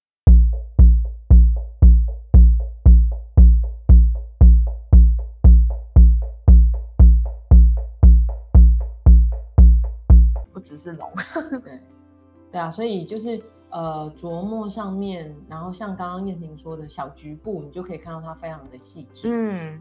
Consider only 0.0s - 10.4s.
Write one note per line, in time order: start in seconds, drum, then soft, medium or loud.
0.27 kick loud
0.53 open hi-hat medium
0.79 kick medium
1.05 open hi-hat medium
1.31 kick loud
1.56 open hi-hat medium
1.82 kick medium
2.08 open hi-hat medium
2.34 kick loud
2.60 open hi-hat medium
2.86 kick loud
3.12 open hi-hat medium
3.37 kick loud
3.63 open hi-hat medium
3.89 kick loud
4.15 open hi-hat medium
4.41 kick loud
4.67 open hi-hat medium
4.93 kick loud
5.19 open hi-hat medium
5.44 kick loud
5.70 open hi-hat medium
5.96 kick loud
6.22 open hi-hat medium
6.48 kick loud
6.74 open hi-hat medium
7.00 kick loud
7.25 open hi-hat medium
7.51 kick loud
7.77 open hi-hat medium
8.03 kick loud
8.29 open hi-hat medium
8.55 kick loud
8.80 open hi-hat medium
9.06 kick medium
9.32 open hi-hat medium
9.58 kick loud
9.84 open hi-hat medium
10.10 kick medium
10.36 open hi-hat medium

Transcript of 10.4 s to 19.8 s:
不只是龙。对，对啊，所以就是呃琢磨上面，然后像刚刚燕婷说的小局部，你就可以看到它非常的细致，嗯。